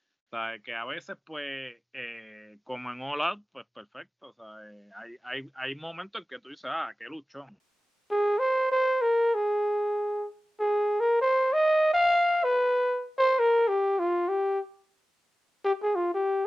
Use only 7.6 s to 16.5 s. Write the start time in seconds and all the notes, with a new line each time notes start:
8.11 G#4
8.39 C5
8.71 C5
9.01 A#4
9.34 G#4
10.60 G#4
11.00 A#4
11.21 C5
11.53 D#5
11.94 F5
12.44 B4
13.18 C5
13.39 A#4
13.68 G4
13.99 F4
14.29 G4
15.65 G4
15.83 G#4
15.95 F4
16.14 G4